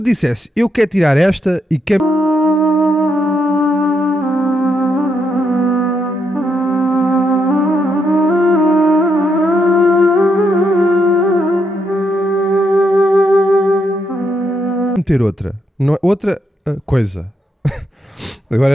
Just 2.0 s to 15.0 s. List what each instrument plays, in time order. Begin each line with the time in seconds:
Already playing: cello section G3, duduk D#4
3.10 duduk D4
4.22 duduk C4
4.98 duduk D4
5.08 duduk C4
5.14 duduk B3
5.23 duduk C4
5.32 duduk B3
5.38 duduk C4
5.46 duduk B3
6.34 duduk D4
6.42 duduk C4
7.50 duduk D4
7.67 duduk D#4
7.76 duduk D4
7.85 duduk C4
7.94 duduk D4
8.03 duduk D#4
8.30 duduk F4
8.56 duduk D#4
9.02 duduk F4
9.09 duduk D#4
9.18 duduk D4
9.28 duduk D#4
9.38 duduk F4
10.18 duduk G4
10.38 duduk G#4
10.47 duduk G4
10.55 duduk F4
10.64 duduk G4
10.75 duduk F4
11.23 duduk G4
11.33 duduk F4
11.41 duduk D#4
11.50 duduk F4
11.85 duduk G4
14.09 duduk C4
14.16 duduk B3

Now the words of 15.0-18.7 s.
meter outra, não, é- outra ah, coisa. Agora